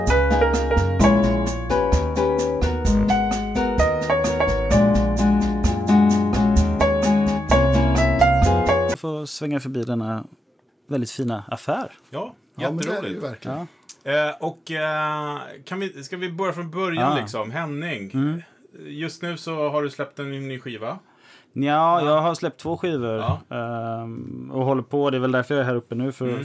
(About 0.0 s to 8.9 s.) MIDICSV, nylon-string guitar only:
0, 0, Header, 1, 2, 480
1, 0, Start_track
1, 0, Key_signature, -6, "minor"
1, 0, Tempo, 464037
1, 1038, Time_signature, 4, 2, 24, 8
1, 9248, End_track
2, 0, Start_track
2, 0, Title_t, "Nylon-string guitar"
2, 0, Program_c, 0, 24
2, 77, Note_on_c, 0, 49, 49
2, 314, Note_on_c, 0, 58, 66
2, 318, Note_on_c, 0, 63, 64
2, 323, Note_on_c, 0, 68, 65
2, 997, Note_off_c, 0, 58, 0
2, 999, Note_off_c, 0, 63, 0
2, 1001, Note_off_c, 0, 68, 0
2, 1013, Note_off_c, 0, 49, 0
2, 1035, Note_on_c, 0, 46, 54
2, 1035, Note_on_c, 0, 56, 52
2, 1038, Note_on_c, 0, 61, 51
2, 1040, Note_on_c, 0, 64, 59
2, 1512, Note_off_c, 0, 56, 0
2, 1513, Note_off_c, 0, 61, 0
2, 1515, Note_off_c, 0, 64, 0
2, 1752, Note_on_c, 0, 61, 56
2, 1755, Note_on_c, 0, 67, 52
2, 1761, Note_on_c, 0, 71, 60
2, 1972, Note_off_c, 0, 46, 0
2, 1988, Note_on_c, 0, 51, 51
2, 2196, Note_off_c, 0, 61, 0
2, 2197, Note_off_c, 0, 67, 0
2, 2200, Note_off_c, 0, 71, 0
2, 2239, Note_on_c, 0, 61, 56
2, 2241, Note_on_c, 0, 67, 56
2, 2245, Note_on_c, 0, 71, 58
2, 2679, Note_off_c, 0, 67, 0
2, 2680, Note_off_c, 0, 61, 0
2, 2682, Note_off_c, 0, 71, 0
2, 2714, Note_on_c, 0, 59, 51
2, 2721, Note_on_c, 0, 66, 50
2, 2726, Note_on_c, 0, 70, 50
2, 2928, Note_off_c, 0, 51, 0
2, 2961, Note_on_c, 0, 56, 53
2, 3396, Note_off_c, 0, 59, 0
2, 3401, Note_off_c, 0, 66, 0
2, 3402, Note_off_c, 0, 70, 0
2, 3675, Note_on_c, 0, 59, 51
2, 3678, Note_on_c, 0, 66, 59
2, 3683, Note_on_c, 0, 70, 65
2, 3895, Note_off_c, 0, 56, 0
2, 3918, Note_on_c, 0, 51, 49
2, 4358, Note_off_c, 0, 59, 0
2, 4358, Note_off_c, 0, 66, 0
2, 4361, Note_off_c, 0, 70, 0
2, 4412, Note_on_c, 0, 59, 49
2, 4416, Note_on_c, 0, 66, 48
2, 4421, Note_on_c, 0, 70, 52
2, 4853, Note_off_c, 0, 51, 0
2, 4866, Note_off_c, 0, 59, 0
2, 4866, Note_off_c, 0, 66, 0
2, 4867, Note_off_c, 0, 70, 0
2, 4882, Note_on_c, 0, 46, 51
2, 4882, Note_on_c, 0, 56, 53
2, 4889, Note_on_c, 0, 62, 45
2, 4895, Note_on_c, 0, 66, 58
2, 5320, Note_off_c, 0, 56, 0
2, 5321, Note_off_c, 0, 62, 0
2, 5327, Note_off_c, 0, 66, 0
2, 5363, Note_on_c, 0, 56, 48
2, 5368, Note_on_c, 0, 66, 50
2, 5372, Note_on_c, 0, 62, 50
2, 5816, Note_off_c, 0, 46, 0
2, 5844, Note_on_c, 0, 46, 53
2, 6041, Note_off_c, 0, 56, 0
2, 6044, Note_off_c, 0, 66, 0
2, 6046, Note_off_c, 0, 62, 0
2, 6085, Note_on_c, 0, 56, 65
2, 6090, Note_on_c, 0, 66, 66
2, 6092, Note_on_c, 0, 62, 57
2, 6523, Note_off_c, 0, 56, 0
2, 6524, Note_off_c, 0, 62, 0
2, 6525, Note_off_c, 0, 66, 0
2, 6571, Note_on_c, 0, 56, 54
2, 6575, Note_on_c, 0, 61, 56
2, 6578, Note_on_c, 0, 66, 63
2, 6777, Note_off_c, 0, 46, 0
2, 6812, Note_on_c, 0, 51, 51
2, 7275, Note_off_c, 0, 61, 0
2, 7276, Note_off_c, 0, 56, 0
2, 7280, Note_off_c, 0, 66, 0
2, 7287, Note_on_c, 0, 56, 54
2, 7291, Note_on_c, 0, 61, 47
2, 7292, Note_on_c, 0, 66, 48
2, 7605, Note_off_c, 0, 61, 0
2, 7606, Note_off_c, 0, 56, 0
2, 7607, Note_off_c, 0, 66, 0
2, 7741, Note_off_c, 0, 51, 0
2, 7776, Note_on_c, 0, 48, 47
2, 7778, Note_on_c, 0, 58, 53
2, 7782, Note_on_c, 0, 61, 52
2, 7784, Note_on_c, 0, 64, 56
2, 7909, Note_off_c, 0, 58, 0
2, 7910, Note_off_c, 0, 61, 0
2, 7912, Note_off_c, 0, 64, 0
2, 8008, Note_on_c, 0, 58, 62
2, 8011, Note_on_c, 0, 61, 66
2, 8017, Note_on_c, 0, 64, 59
2, 8685, Note_off_c, 0, 58, 0
2, 8686, Note_off_c, 0, 61, 0
2, 8689, Note_off_c, 0, 64, 0
2, 8704, Note_off_c, 0, 48, 0
2, 8739, Note_on_c, 0, 53, 49
2, 8741, Note_on_c, 0, 59, 51
2, 8743, Note_on_c, 0, 63, 53
2, 8751, Note_on_c, 0, 68, 59
2, 9248, Note_off_c, 0, 53, 0
2, 9248, Note_off_c, 0, 59, 0
2, 9248, Note_off_c, 0, 63, 0
2, 9248, Note_off_c, 0, 68, 0
2, 9248, End_track
0, 0, End_of_file